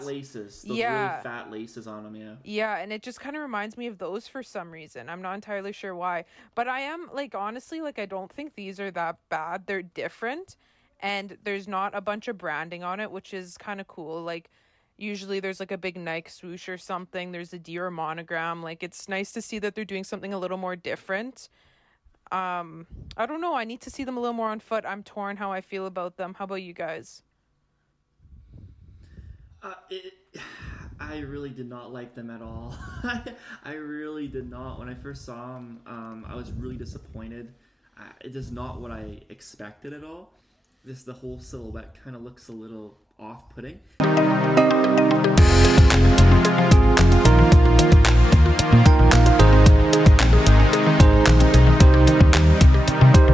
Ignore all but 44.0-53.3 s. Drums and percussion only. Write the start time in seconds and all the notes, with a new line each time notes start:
45.38 kick, closed hi-hat, crash
45.65 closed hi-hat
45.78 kick, closed hi-hat
45.91 clap, closed hi-hat
46.18 closed hi-hat
46.45 closed hi-hat
46.71 kick, closed hi-hat
46.98 clap, closed hi-hat
47.12 closed hi-hat
47.25 closed hi-hat
47.52 kick, closed hi-hat
47.79 closed hi-hat
47.92 kick, closed hi-hat
48.06 clap, closed hi-hat
48.32 kick, closed hi-hat
48.59 closed hi-hat
48.86 kick, closed hi-hat
49.12 clap, closed hi-hat
49.26 closed hi-hat
49.40 closed hi-hat
49.66 kick, closed hi-hat
49.93 closed hi-hat
50.06 kick, closed hi-hat
50.20 clap, closed hi-hat
50.46 closed hi-hat
50.73 closed hi-hat
51.00 kick, closed hi-hat
51.27 clap, closed hi-hat
51.40 closed hi-hat
51.54 closed hi-hat
51.80 kick, closed hi-hat
52.07 closed hi-hat
52.20 kick
52.34 clap, closed hi-hat
52.61 kick, closed hi-hat
52.88 closed hi-hat
53.14 kick, closed hi-hat